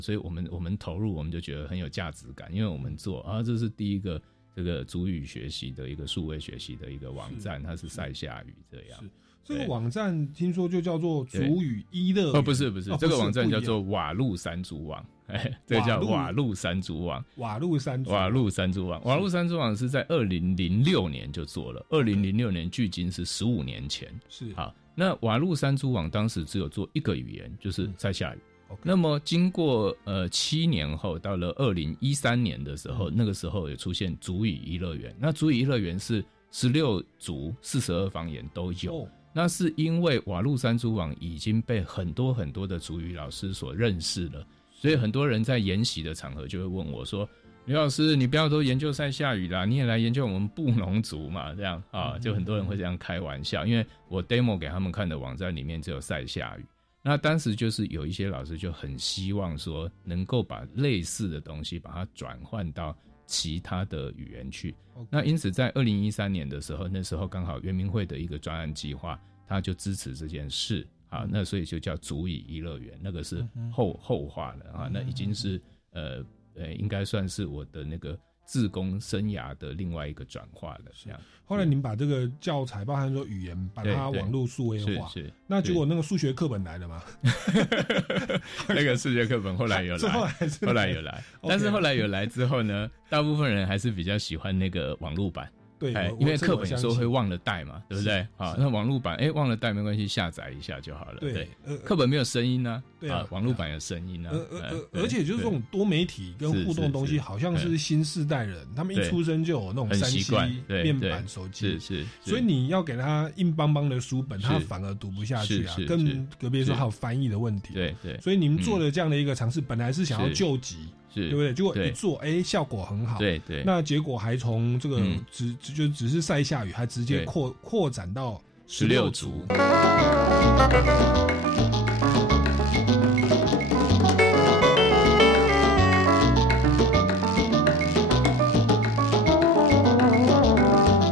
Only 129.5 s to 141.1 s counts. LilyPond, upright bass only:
\new Staff \with { instrumentName = "Upright bass" } { \clef bass \time 4/4 \key a \major \tempo 4 = 207 fis,4. cis,4. b,,4~ | b,,4. e,4. a,,4~ | a,,4. cis,4. gis,,4~ | gis,,4. cis,4. fis,4~ |
fis,4. cis,4. cis,4~ | cis,4. fis,4. b,,4~ | b,,4. fis,4. e,4~ | e,4. b,,4. a,,4~ |
a,,4. e,4. g,4~ | g,4. d,4. fis,4 | }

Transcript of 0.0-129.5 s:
所以我们我们投入，我们就觉得很有价值感，因为我们做啊，这是第一个。这个主语学习的一个数位学习的一个网站，它是塞夏语这样。是这个网站听说就叫做主语一乐哦，不是不是，这个网站叫做瓦路山竹网，哎，这个叫瓦路山竹网。瓦路山瓦路山竹网，瓦路山竹网是在二零零六年就做了，二零零六年距今是十五年前。是好，那瓦路山竹网当时只有做一个语言，就是塞夏语。那么经过呃七年后，到了二零一三年的时候，那个时候也出现足语一乐园。那足语一乐园是十六族四十二方言都有。那是因为瓦路山猪网已经被很多很多的主语老师所认识了，所以很多人在研习的场合就会问我说：“刘老师，你不要都研究塞夏语啦，你也来研究我们布农族嘛？”这样啊，就很多人会这样开玩笑，因为我 demo 给他们看的网站里面只有塞夏语。那当时就是有一些老师就很希望说，能够把类似的东西把它转换到其他的语言去。那因此在二零一三年的时候，那时候刚好圆明会的一个专案计划，他就支持这件事啊。那所以就叫足以一乐园，那个是后后话了啊。那已经是呃呃，应该算是我的那个。自工生涯的另外一个转化的这样。后来您把这个教材，包含说语言，把它网络数位化，是。那结果那个数学课本来了吗？那个数学课本后来有来，后来有来，但是后来有来之后呢，大部分人还是比较喜欢那个网络版。对，因为课本有时候会忘了带嘛，对不对？啊，那网络版哎忘了带没关系，下载一下就好了。对，课本没有声音呢，对啊，网络版有声音呢。而而而且就是这种多媒体跟互动的东西，好像是新世代人，他们一出生就有那种三 C 面板手机，是是。所以你要给他硬邦邦的书本，他反而读不下去啊。更隔壁说还有翻译的问题。对对。所以你们做了这样的一个尝试，本来是想要救急。是，对不对？结果一做，哎，效果很好。对对。那结果还从这个只就只是晒下雨，还直接扩扩展到十六族。